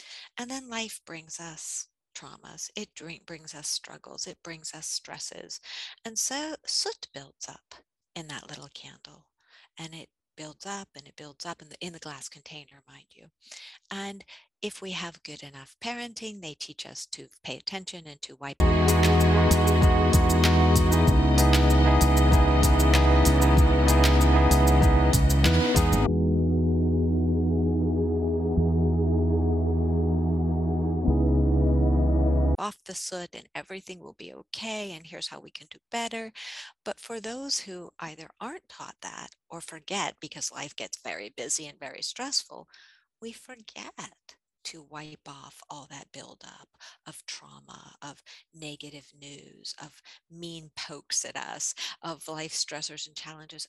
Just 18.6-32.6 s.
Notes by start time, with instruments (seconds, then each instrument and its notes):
Already playing: fingered electric bass E2, string section E3 F#4 G#4 D#5, tine electric piano G#3 B3 D#4 F#4
18.87 tine electric piano G#3 B3 D#4 F#4, open hi-hat, shaker
19.04 clap, shaker
19.20 shaker
19.34 tine electric piano G#3 B3 D#4 F#4
19.51 fingered electric bass E2, open hi-hat, shaker
19.68 shaker
19.80 tine electric piano G#3 B3 D#4 F#4, kick, shaker
20.12 fingered electric bass E2, tine electric piano G#3 B3 D#4 F#4, kick, open hi-hat, shaker
20.30 shaker
20.43 tine electric piano G#3 B3 D#4 F#4, clap, shaker
20.76 kick, open hi-hat, shaker
20.90 tine electric piano B3 D#4 E4 G#4, shaker
21.07 fingered electric bass C#2, string section C#3 E3 B3, kick, shaker
21.37 tine electric piano B3 D#4 E4 G#4, open hi-hat, shaker
21.54 clap, shaker
21.70 shaker
21.84 tine electric piano B3 D#4 E4 G#4
22.01 fingered electric bass C#2, open hi-hat, shaker
22.17 shaker
22.31 tine electric piano B3 D#4 E4 G#4, kick, shaker
22.62 tine electric piano B3 D#4 E4 G#4, kick, open hi-hat, shaker
22.80 shaker
22.93 tine electric piano B3 D#4 E4 G#4, clap, shaker
23.25 fingered electric bass C#2, open hi-hat, shaker
23.40 tine electric piano B3 D#4 E4 G#4, shaker
23.57 kick, shaker
23.87 tine electric piano B3 D#4 E4 G#4, open hi-hat, shaker
24.04 clap, shaker
24.21 shaker
24.33 tine electric piano B3 D#4 E4 G#4
24.50 fingered electric bass C#2, open hi-hat, shaker
24.68 shaker
24.81 tine electric piano B3 D#4 E4 G#4, kick, shaker
25.13 fingered electric bass C#2, kick, open hi-hat, shaker
25.30 shaker
25.43 fingered electric bass E2, tine electric piano B3 D#4 E4 B4, clap, shaker
25.74 fingered electric bass E2, tine electric piano G#3 B3 D#4 G#4, kick, open hi-hat, shaker
25.92 fingered electric bass G#1, shaker
26.04 string section E3 D#4 F#4 G#4, tine electric piano B3 D#4 F#4
26.10 tine electric piano G#4
26.71 shaker
27.02 shaker
27.18 shaker
27.33 shaker
27.65 shaker
27.80 shaker
27.96 shaker
28.27 shaker
28.42 shaker
28.57 fingered electric bass E2, shaker
28.74 shaker
28.89 shaker
29.05 shaker
29.21 shaker
29.52 shaker
29.68 shaker
29.83 shaker
30.14 shaker
30.30 shaker
30.45 shaker
30.77 shaker
30.92 shaker
31.04 fingered electric bass C#2, string section C#3 E3 B3 D#5, tine electric piano B3 D#4 E4
31.08 tine electric piano G#4, shaker
31.24 shaker
31.40 shaker
31.55 shaker
31.71 shaker
32.02 shaker
32.18 shaker
32.33 shaker